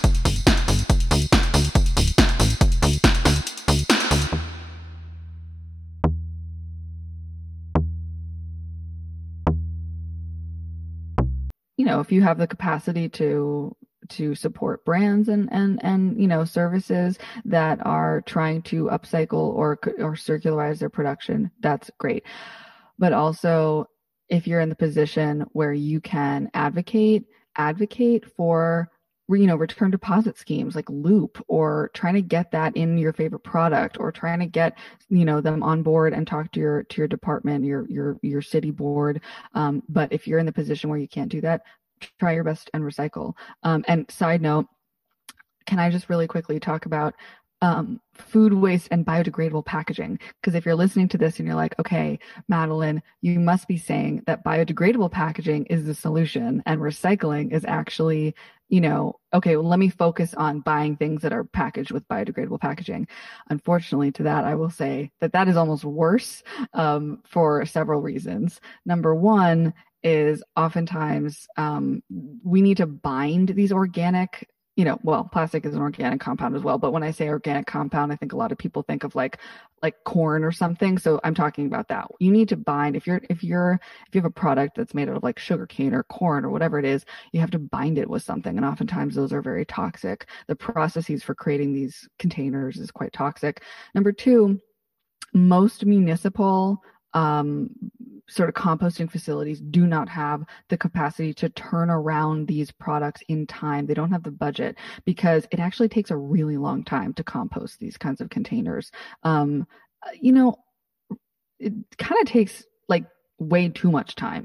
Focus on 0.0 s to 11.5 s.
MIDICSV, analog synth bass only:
0, 0, Header, 1, 2, 480
1, 0, Start_track
1, 0, Tempo, 428571
1, 1004, Time_signature, 4, 2, 24, 8
1, 12884, End_track
2, 0, Start_track
2, 0, Title_t, "Analog synth bass"
2, 0, Program_c, 0, 38
2, 283, Note_on_c, 0, 31, 91
2, 454, Note_off_c, 0, 31, 0
2, 763, Note_on_c, 0, 31, 94
2, 934, Note_off_c, 0, 31, 0
2, 1243, Note_on_c, 0, 38, 103
2, 1414, Note_off_c, 0, 38, 0
2, 1723, Note_on_c, 0, 38, 85
2, 1894, Note_off_c, 0, 38, 0
2, 2204, Note_on_c, 0, 26, 92
2, 2374, Note_off_c, 0, 26, 0
2, 2684, Note_on_c, 0, 33, 91
2, 2854, Note_off_c, 0, 33, 0
2, 3164, Note_on_c, 0, 38, 104
2, 3334, Note_off_c, 0, 38, 0
2, 3644, Note_on_c, 0, 38, 88
2, 3814, Note_off_c, 0, 38, 0
2, 4123, Note_on_c, 0, 38, 98
2, 4293, Note_off_c, 0, 38, 0
2, 4603, Note_on_c, 0, 38, 89
2, 4773, Note_off_c, 0, 38, 0
2, 4844, Note_on_c, 0, 40, 86
2, 6740, Note_off_c, 0, 40, 0
2, 6764, Note_on_c, 0, 40, 89
2, 8660, Note_off_c, 0, 40, 0
2, 8684, Note_on_c, 0, 40, 85
2, 10580, Note_off_c, 0, 40, 0
2, 10604, Note_on_c, 0, 40, 86
2, 12500, Note_off_c, 0, 40, 0
2, 12523, Note_on_c, 0, 36, 89
2, 12884, Note_off_c, 0, 36, 0
2, 12884, End_track
0, 0, End_of_file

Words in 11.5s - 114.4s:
you know, if you have the capacity to to support brands and and and you know services that are trying to upcycle or or circularize their production, that's great. But also, if you're in the position where you can advocate advocate for you know, return deposit schemes like Loop or trying to get that in your favorite product or trying to get, you know, them on board and talk to your, to your department, your, your, your city board. Um, but if you're in the position where you can't do that, try your best and recycle. Um, and side note, can I just really quickly talk about um, food waste and biodegradable packaging. Because if you're listening to this and you're like, okay, Madeleine, you must be saying that biodegradable packaging is the solution and recycling is actually, you know, okay, well, let me focus on buying things that are packaged with biodegradable packaging. Unfortunately, to that, I will say that that is almost worse um, for several reasons. Number one, is oftentimes um, we need to bind these organic you know, well, plastic is an organic compound as well. But when I say organic compound, I think a lot of people think of like, like corn or something. So I'm talking about that. You need to bind if you're, if you're, if you have a product that's made out of like sugar cane or corn or whatever it is, you have to bind it with something. And oftentimes those are very toxic. The processes for creating these containers is quite toxic. Number two, most municipal um, sort of composting facilities do not have the capacity to turn around these products in time. They don't have the budget because it actually takes a really long time to compost these kinds of containers. Um, you know, it kind of takes like way too much time.